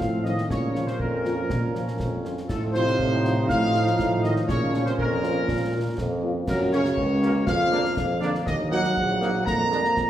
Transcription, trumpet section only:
0.00 0.25 F5 loud
0.25 0.48 D#5 medium
0.50 0.85 C#5 loud
0.87 0.99 C5 medium
1.01 2.21 A#4 medium
2.50 2.61 A4 loud
2.74 3.45 C5 loud
3.49 4.20 F5 loud
4.22 4.34 D#5 loud
4.47 4.83 C#5 loud
4.86 4.92 C5 loud
4.99 6.19 A#4 loud
6.47 6.59 A#4 loud
6.73 7.44 C#5 loud
7.47 8.18 F5 loud
8.21 8.32 D5 medium
8.46 8.57 D#5 loud
8.71 9.42 F#5 loud
9.45 10.10 A#5 loud

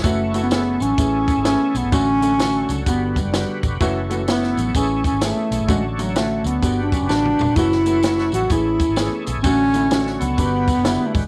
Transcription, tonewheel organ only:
0.03 1.90 E4 medium
0.03 0.97 F#4 medium
0.03 2.83 A4 medium
0.03 0.97 C#5 medium
0.98 1.91 G#4 medium
0.98 2.85 C#5 medium
1.91 3.78 D3 medium
1.91 4.71 F#4 medium
2.86 3.79 G4 medium
2.86 3.80 B4 medium
3.80 5.67 E4 medium
3.80 6.60 A4 medium
3.80 6.60 C#5 medium
4.73 5.67 G#4 medium
5.68 7.55 D4 medium
5.68 6.61 F#4 medium
6.62 8.49 F#4 medium
6.62 7.56 G4 medium
6.62 7.56 B4 medium
7.57 9.43 E4 medium
7.57 9.42 A4 medium
7.57 9.43 C#5 medium
8.51 9.43 G#4 medium
9.45 11.28 D3 medium
9.45 11.28 F#4 medium
9.45 10.38 A4 medium
9.45 10.38 C#5 medium
10.39 11.28 G4 medium
10.39 11.28 B4 medium

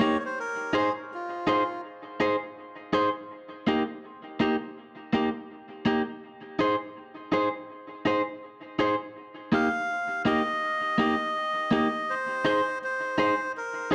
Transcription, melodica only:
0.00 0.18 C#5 loud
0.19 0.24 C#5 medium
0.25 0.39 C5 medium
0.40 0.76 A#4 medium
0.77 0.93 G#4 medium
1.14 1.81 F4 medium
9.54 10.22 F5 loud
10.27 12.15 D#5 loud
12.10 12.79 C5 loud
12.84 13.52 C5 medium
13.57 13.90 A#4 medium

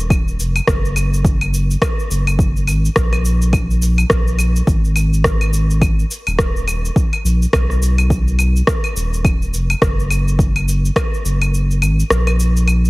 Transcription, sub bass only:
0.00 0.40 D#1 loud
0.39 0.60 F1 loud
0.68 1.76 F#1 loud
2.10 2.69 F#1 medium
2.68 2.89 G#1 medium
2.96 4.04 A#1 loud
4.10 4.61 A#1 medium
4.67 6.04 G#1 loud
6.27 6.90 D#1 loud
7.24 7.46 A#1 medium
7.53 8.62 B1 loud
8.96 9.55 D#1 loud
9.53 9.74 F1 medium
9.82 10.90 F#1 loud
11.25 11.83 F#1 medium
11.82 12.03 G#1 loud
12.10 12.90 A#1 loud

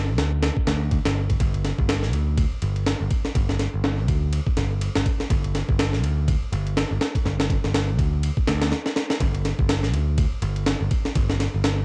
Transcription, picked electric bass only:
0.00 0.18 G1 medium
0.18 0.49 D2 medium
0.67 0.98 D2 medium
1.05 1.34 G1 loud
1.40 1.71 G1 loud
1.78 2.13 G1 medium
2.13 2.44 D2 medium
2.62 2.93 G1 medium
3.00 3.07 G1 medium
3.35 3.66 G1 loud
3.74 4.08 G1 medium
4.08 4.39 D2 medium
4.57 4.88 G1 medium
4.96 5.03 G1 medium
5.30 5.61 G1 loud
5.69 6.03 G1 medium
6.03 6.34 D2 medium
6.52 6.83 G1 medium
6.91 6.98 G1 medium
7.25 7.56 G1 loud
7.64 7.99 G1 medium
7.99 8.30 D2 medium
8.48 8.72 D2 medium
9.21 9.51 G1 loud
9.59 9.94 G1 medium
9.94 10.24 D2 medium
10.42 10.73 G1 medium
10.81 10.88 G1 medium
11.15 11.46 G1 loud
11.54 11.85 G1 medium

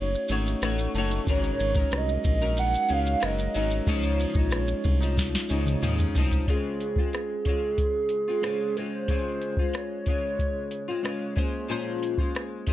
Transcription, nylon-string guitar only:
0.00 0.29 D#4 soft
0.00 0.30 F#4 medium
0.00 0.29 C#5 medium
0.29 0.62 A3 medium
0.29 0.62 D#4 medium
0.29 0.63 F#4 medium
0.29 0.63 C#5 medium
0.63 0.94 A3 medium
0.63 0.95 D#4 medium
0.63 0.95 F#4 medium
0.63 0.96 C#5 medium
0.95 1.27 A3 medium
0.95 1.28 D#4 medium
0.95 1.28 F#4 medium
0.95 1.29 C#5 medium
1.28 1.76 G#2 medium
1.28 1.77 C#3 medium
1.28 1.77 F#3 medium
1.28 1.77 C#4 loud
1.28 1.76 D#4 medium
1.28 1.75 A#4 loud
1.76 2.42 F#3 medium
1.76 2.42 C#4 medium
1.76 2.42 D#4 medium
1.76 2.40 A#4 medium
2.42 2.88 F#3 soft
2.42 2.89 C#4 medium
2.42 2.89 D#4 medium
2.42 2.90 A#4 medium
2.89 3.19 F#3 medium
2.89 3.19 C#4 medium
2.89 3.21 D#4 medium
2.89 3.22 A#4 medium
3.20 3.53 F#3 medium
3.20 3.54 C#4 medium
3.20 3.54 D#4 medium
3.20 3.55 A#4 medium
3.54 3.87 F#3 medium
3.54 3.87 C#4 medium
3.54 3.88 D#4 medium
3.54 3.88 A#4 medium
3.87 4.36 C#3 medium
3.87 4.36 F3 medium
3.87 4.34 D#4 loud
4.35 5.02 F3 medium
4.35 4.99 D#4 medium
5.00 5.50 F3 medium
5.00 5.49 D#4 medium
5.50 5.81 C#3 medium
5.50 5.82 F3 medium
5.50 5.83 D#4 medium
5.82 6.15 C#3 medium
5.82 6.15 F3 medium
5.82 6.16 C4 medium
5.82 6.16 D#4 medium
6.17 6.48 F3 medium
6.17 6.48 C4 medium
6.17 6.49 D#4 medium
6.48 6.97 C#3 medium
6.48 6.97 G#3 medium
6.48 6.97 C4 medium
6.48 6.97 F4 medium
6.98 7.45 G#3 soft
6.98 7.47 C4 soft
6.98 7.46 F4 soft
7.46 8.27 C#3 medium
7.46 8.30 G#3 medium
7.46 8.29 C4 medium
7.46 8.27 F4 medium
8.28 8.44 G#3 soft
8.28 8.44 C4 soft
8.28 8.44 F4 medium
8.43 8.76 C#3 medium
8.43 8.76 G#3 medium
8.43 8.77 C4 medium
8.43 8.77 F4 medium
8.77 9.08 C#3 soft
8.77 9.08 G#3 medium
8.77 9.10 C4 medium
8.77 9.09 F4 medium
9.09 9.57 C#3 medium
9.09 9.58 G#3 medium
9.09 9.58 C4 medium
9.09 9.58 F4 medium
9.59 10.06 G#3 soft
9.59 10.07 F4 medium
10.07 10.88 C#3 medium
10.07 10.90 G#3 medium
10.07 10.88 F4 medium
10.88 11.03 G#3 soft
10.88 11.05 C4 medium
10.88 11.04 F4 medium
11.03 11.36 C#3 medium
11.03 11.34 G#3 medium
11.03 11.36 F4 medium
11.36 11.69 G#3 medium
11.36 11.68 C#4 medium
11.36 11.69 F4 medium
11.36 11.70 C5 medium
11.68 12.18 A#2 medium
11.68 12.18 F3 medium
11.68 12.19 G#3 medium
11.68 12.18 C#4 medium
11.68 12.19 F4 medium
11.68 12.17 C5 loud
12.18 12.66 G#3 medium
12.18 12.66 C#4 soft
12.18 12.67 F4 medium
12.18 12.67 C5 medium
12.67 12.72 G#3 medium
12.67 12.72 C#4 medium
12.67 12.72 F4 medium

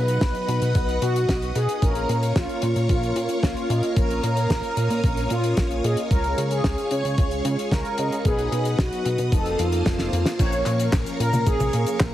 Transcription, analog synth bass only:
0.00 0.18 B2 medium
0.22 0.33 B1 loud
0.48 0.60 B2 loud
0.62 0.74 B2 medium
0.75 0.99 B1 loud
1.02 1.26 B2 medium
1.29 1.52 B1 medium
1.55 1.67 B2 medium
1.82 2.06 A#1 loud
2.09 2.33 A#2 medium
2.36 2.48 A#1 loud
2.63 2.74 A#2 loud
2.76 2.88 A#2 medium
2.89 3.13 A#1 loud
3.16 3.28 A#2 loud
3.43 3.55 A#1 medium
3.70 3.82 A#2 loud
3.97 4.20 A#1 loud
4.23 4.47 A#2 medium
4.50 4.62 A#1 loud
4.77 4.89 A#2 loud
4.90 5.02 A#2 medium
5.04 5.27 A#1 loud
5.31 5.54 A#2 medium
5.57 5.81 A#1 medium
5.84 5.96 A#2 medium
6.11 6.34 C#2 loud
6.38 6.61 C#3 medium
6.64 6.76 C#2 loud
6.91 7.03 C#3 loud
7.05 7.16 C#3 medium
7.18 7.42 C#2 loud
7.45 7.57 C#3 loud
7.72 7.83 C#2 medium
7.98 8.10 C#3 loud
8.25 8.49 B1 loud
8.52 8.76 B2 medium
8.79 8.90 B1 medium
9.05 9.17 B2 loud
9.19 9.31 B2 medium
9.32 9.56 F1 loud
9.59 9.83 F2 medium
9.86 10.09 F1 medium
10.13 10.24 F2 medium
10.39 10.63 A#1 loud
10.66 10.90 A#2 medium
10.93 11.05 A#1 loud
11.20 11.32 A#2 loud
11.33 11.45 A#2 medium
11.47 11.70 A#1 loud
11.73 11.85 A#2 loud
12.00 12.12 A#1 medium

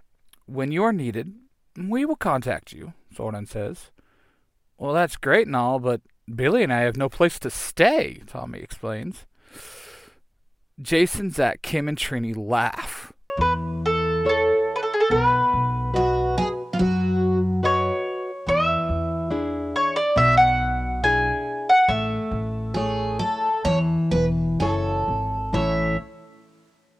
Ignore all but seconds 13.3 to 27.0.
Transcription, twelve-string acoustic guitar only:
15.96 16.37 F#4 medium
16.38 16.47 G#4 medium
16.73 16.79 F4 medium
16.79 17.37 F#4 medium
22.74 23.19 G#4 medium
23.19 23.64 A4 medium
23.65 23.78 C#5 loud
24.11 24.25 B4 medium
24.60 25.50 A4 medium
25.54 25.96 C#5 medium

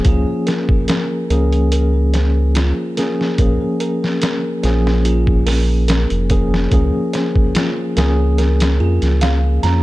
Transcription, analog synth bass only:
0.05 0.25 C#2 medium
1.30 2.73 C#2 medium
3.39 3.58 A#1 medium
4.64 6.07 A#1 medium
6.11 6.68 F1 medium
6.72 6.91 C#2 medium
7.97 8.79 C#2 medium
8.80 9.00 F2 medium
9.02 9.60 C#2 medium
9.64 9.83 F2 medium

